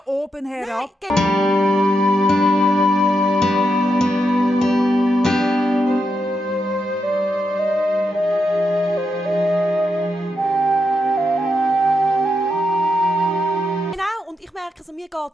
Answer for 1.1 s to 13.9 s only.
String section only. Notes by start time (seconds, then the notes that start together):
Already playing: D5
1.15 B3 G4
5.84 G3 D#4 C5
8.12 F3 G#4
10.36 D#3 C4 G4
12.49 F3 D#4